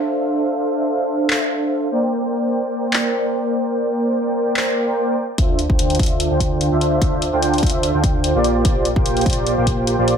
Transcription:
Already playing: D4 A4 C5 E5 F5
1.30 clap
1.91 A#3 A#4 C5 D5 G5
2.93 clap
4.57 clap
5.38 D2 D3 D4 F4 C5 E5, kick, closed hi-hat
5.59 closed hi-hat
5.70 D2 D3 D4 F4 C5 G5, kick
5.79 closed hi-hat
5.90 closed hi-hat
5.95 closed hi-hat
5.99 D2 E5, kick, closed hi-hat
6.03 closed hi-hat
6.06 closed hi-hat
6.20 closed hi-hat
6.31 D2 D3 D4 F4 C5 G5
6.40 kick, closed hi-hat
6.61 closed hi-hat
6.72 D2 D3 D4 F4 C5 E5
6.81 closed hi-hat
7.01 D2 D3 D4 F4 C5, kick, closed hi-hat
7.22 closed hi-hat
7.33 D2 D3 D4 F4 C5 G5
7.42 closed hi-hat
7.54 closed hi-hat
7.58 closed hi-hat
7.63 D2 D4 F4 C5 E5, kick, closed hi-hat
7.67 closed hi-hat
7.70 closed hi-hat
7.83 closed hi-hat
7.94 D2 D3 D4 F4 C5 G5
8.04 kick, closed hi-hat
8.24 closed hi-hat
8.35 A#1 A#3 F4 G4 C5 D5
8.44 closed hi-hat
8.65 A#1 A#3 F4 G4 C5 D5, kick, closed hi-hat
8.85 closed hi-hat
8.96 A#1 A#3 F4 G4 C5 G5, kick
9.06 closed hi-hat
9.17 closed hi-hat
9.21 closed hi-hat
9.26 A#1 A#3 F4 G4 C5 D5, kick, closed hi-hat
9.30 closed hi-hat
9.33 closed hi-hat
9.47 closed hi-hat
9.57 A#1 A#3 F4 G4 C5 G5
9.67 kick, closed hi-hat
9.87 closed hi-hat
9.98 A#1 A#3 F4 G4 C5 D5
10.08 closed hi-hat

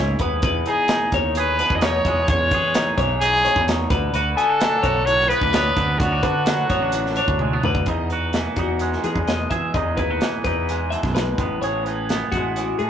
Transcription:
Already playing: C#2 G#2 E3 G#4 C#5
0.00 E4
0.19 D#2 B3 B4, kick, closed hi-hat
0.42 E2 B4, kick, closed hi-hat
0.66 D#4 G#4, closed hi-hat
0.88 D#4, snare, closed hi-hat
1.12 D#2 C#5, kick, closed hi-hat
1.35 G#4 B4, closed hi-hat
1.59 B2 B4, closed hi-hat
1.70 E2, kick
1.75 D#5
1.81 D#4 C#5, snare, closed hi-hat
2.05 E2 G#3 D#5, kick, closed hi-hat
2.28 E2 C#5, kick, closed hi-hat
2.51 E3 G#4 B4, kick, closed hi-hat
2.74 D#4, snare, closed hi-hat
2.98 B1 E3 C#5, kick, closed hi-hat
3.21 D#4 G#4, closed hi-hat
3.45 B2 C#5, closed hi-hat
3.55 E2, kick
3.68 D#4, snare, closed hi-hat
3.90 D2 D3 B4, kick, closed hi-hat
4.13 D2 F#4 B4, closed hi-hat
4.37 B3 A4 G#5, closed hi-hat
4.49 D4
4.61 F#3, snare, closed hi-hat
4.83 B1 F#4 C#5, kick, closed hi-hat
5.06 A2 C#5, closed hi-hat
5.20 snare
5.29 B3 B4, closed hi-hat
5.41 D2 D4, kick
5.53 B3 C#5, snare, closed hi-hat
5.76 D2 D3 D5, kick, closed hi-hat
5.99 D2 B3 F#4 C#5, kick, closed hi-hat
6.12 D4
6.23 D3 D4 B4, kick, closed hi-hat
6.46 F#3, snare, closed hi-hat
6.70 A1 B3 C#5, kick, closed hi-hat
6.82 D4
6.92 A2, closed hi-hat
7.06 snare
7.16 D4 C#5, closed hi-hat
7.28 D2, kick
7.39 G#3, high tom
7.53 B3
7.63 D2 D3 B4, mid tom
7.75 kick
7.86 E2 D#4 D#5, kick, closed hi-hat
8.10 F#4 B4, closed hi-hat
8.33 E3, snare, closed hi-hat
8.56 E2 D#4 F#4, kick, closed hi-hat
8.79 G#3, closed hi-hat
8.92 snare
9.04 B2 E3 G#4, closed hi-hat
9.16 E2, kick
9.27 D#5, snare, closed hi-hat
9.50 E3 G#4 E5, kick, closed hi-hat
9.74 E2 D#4 D#5, kick, closed hi-hat
9.97 D#2 E4 B4, kick, closed hi-hat
10.10 F#4
10.21 E3, snare, closed hi-hat
10.44 E2 D#4 B4, kick, closed hi-hat
10.69 G#3, closed hi-hat
10.90 B2 E5, closed hi-hat
11.03 B1, kick, snare
11.15 B4, snare, closed hi-hat
11.38 A1 A2 B3, kick, closed hi-hat
11.62 A1 G#4 C#5, closed hi-hat
11.84 E3 B4, closed hi-hat
12.09 B3, snare, closed hi-hat
12.32 A1 G#3 F#4, kick, closed hi-hat
12.56 E3, closed hi-hat
12.79 A2 G#4, closed hi-hat

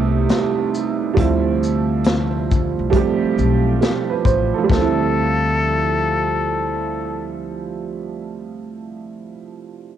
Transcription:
Already playing: C2 C3 G3 A3 B3 D#4 E4
0.29 snare, closed hi-hat
0.75 shaker
1.14 F3 G3 A3, kick
1.18 D2 C4 E4, closed hi-hat
1.63 shaker
2.04 snare, closed hi-hat
2.51 kick, shaker
2.79 C2
2.90 F3 G3 A3, kick, closed hi-hat
2.94 C4 G4
3.23 muted upright bass stroke
3.38 B1, shaker
3.81 G4, snare, closed hi-hat
4.09 B4
4.25 A1 C5, kick, shaker
4.54 F3 A4
4.64 G3
4.69 D2 A3 A4, kick, snare
4.75 C4
4.80 E4

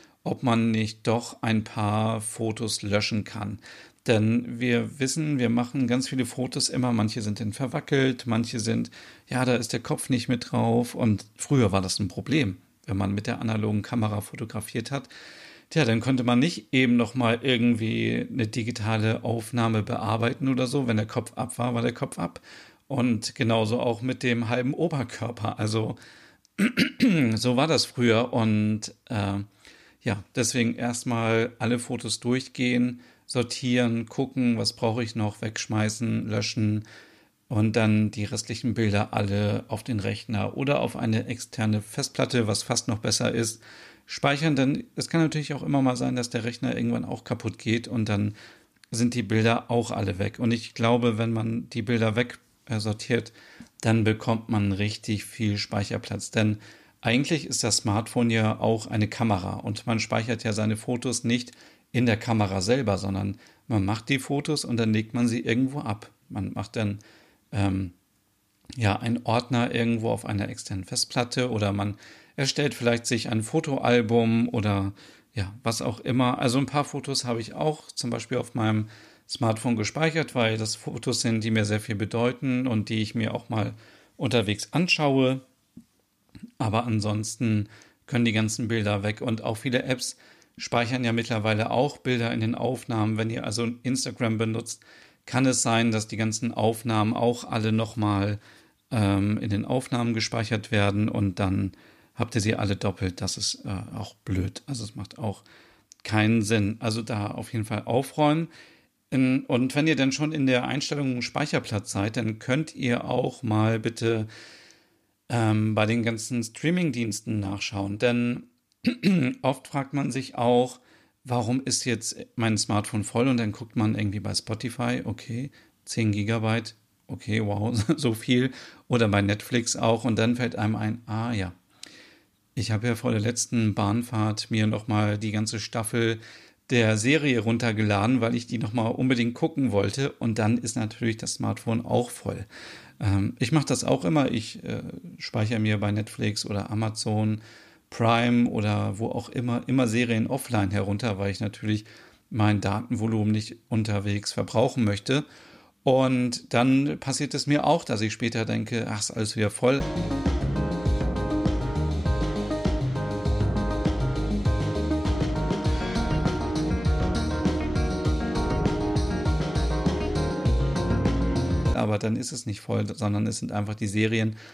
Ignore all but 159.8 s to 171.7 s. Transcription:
Already playing: G#1 D#4 F4 C#5
159.80 D#3, snare, closed hi-hat
159.96 G#1 F3, closed hi-hat
160.11 C#4 D#4 F4 D#5, closed hi-hat
160.26 C#2 C#4, kick, snare, closed hi-hat
160.40 C#2 C#3, closed hi-hat, mid tom
160.55 C#2 D#3 D#4 G#4 C5, closed hi-hat
160.71 F3, closed hi-hat
160.85 G#1 C3, kick, closed hi-hat
161.01 D#3, closed hi-hat, mid tom
161.16 G#1 G#3 D#4 G#4 C5, closed hi-hat
161.30 D#4, closed hi-hat
161.46 G#1 D#4, kick, snare, closed hi-hat
161.61 C3 D#4 G#4 A#4, closed hi-hat
161.75 D#2 D#3, closed hi-hat
161.91 G#3, closed hi-hat
162.06 G#1 C3 D#4 G#4 C5, kick, closed hi-hat
162.21 D#3, snare, closed hi-hat
162.35 G#1 G#3, closed hi-hat
162.50 D#4 G#4 D#5, closed hi-hat
162.65 G#1 D#4, kick, snare, closed hi-hat
162.80 G#1 C3, closed hi-hat
162.95 G#1 D#3 D#4 G#4 C5, closed hi-hat
163.11 G#3, closed hi-hat
163.25 G#2 C3, kick, closed hi-hat
163.40 D#3, closed hi-hat, mid tom
163.55 G#1 G#3 D#4 G#4 C5, closed hi-hat
163.70 D#4, closed hi-hat
163.85 G#1 D#4, kick, snare, closed hi-hat
164.00 C3 D#4 G#4 A#4, closed hi-hat
164.15 G#1 D#3, closed hi-hat
164.30 G#3, closed hi-hat
164.45 G#2 C3 D#4 G#4 C5, kick, closed hi-hat, swell
164.60 D#3, snare, closed hi-hat
164.75 D#2 G#3, closed hi-hat
164.91 D#4 G#4 D#5, closed hi-hat
165.05 G#1 D#4, kick, snare, closed hi-hat
165.20 G#1 C3, snare, closed hi-hat, mid tom
165.35 G#1 D#3 D#4 F#4 A#4, closed hi-hat
165.50 G#3, snare, closed hi-hat
165.64 D#1 D#3 D#4 F#4 A#4, kick, closed hi-hat, crash, tambourine
165.81 F#3 A#3
165.95 D#1 A#3 D#4 F#4 A#4, closed hi-hat, mid tom, tambourine
166.10 D#3 D#4, mid tom, tambourine
166.25 D#1 D#3 F#3, snare, closed hi-hat, tambourine
166.41 A#3 D#4 F#4 G#4, tambourine
166.55 A#1 D#3, closed hi-hat, tambourine
166.71 F#3 A#3, kick, tambourine
166.85 D#1 D#3 D#4 F#4 A#4, kick, closed hi-hat, tambourine
167.00 F#3, snare, mid tom
167.15 D#1 D#3 A#3, closed hi-hat, tambourine
167.30 D#3 D#4 F#4 C5, tambourine
167.45 D#1 F#3, snare, closed hi-hat, tambourine
167.60 D#1 A#3 D#4
167.75 D#1 D#3 A#3 D#4 F#4 A#4, kick, closed hi-hat, tambourine
167.90 F#3, tambourine
168.05 D#2 D#3 G#4, kick, closed hi-hat, tambourine
168.20 F#3 A#3
168.35 D#1 A#3 D#4 F#4 A#4, closed hi-hat, mid tom, tambourine
168.50 D#3 D#4, mid tom, tambourine
168.65 D#1 D#3 F#3, snare, closed hi-hat, tambourine
168.80 A#3 D#4 F#4 G#4, tambourine
168.95 D#1 D#3, kick, closed hi-hat, tambourine
169.10 F#3 A#3, tambourine
169.25 D#2 D#3 D#4 F#4 A#4, kick, closed hi-hat, tambourine
169.40 F#3, snare, tambourine
169.55 A#1 D#3 A#3, kick, closed hi-hat, tambourine
169.70 D#3 D#4 F#4 C5, tambourine
169.85 D#1 F#3, snare, closed hi-hat, tambourine
170.00 D#1 A#3 D#4, tambourine
170.15 D#1 D#3 A#3 C#4 A#4 C5, closed hi-hat, tambourine
170.30 F#3, tambourine
170.45 A#1 A#2 C3 A#3 C#4 F4 A#4, kick, closed hi-hat, tambourine
170.60 C#3 F3
170.75 A#1 F3 C#4 A#4 C5, closed hi-hat, mid tom, tambourine
170.90 C3 A#3, mid tom, tambourine
171.05 A#1 A#2 C#3, snare, closed hi-hat, tambourine
171.20 F3 C#4 A#4 C5, tambourine
171.35 F2 A#2 C3, closed hi-hat, tambourine
171.50 C#3 F3, kick, tambourine
171.65 A#1 A#2 C3 C#4 A#4 C5, kick, closed hi-hat, tambourine

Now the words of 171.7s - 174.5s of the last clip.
aber dann ist es nicht voll, sondern es sind einfach die Serien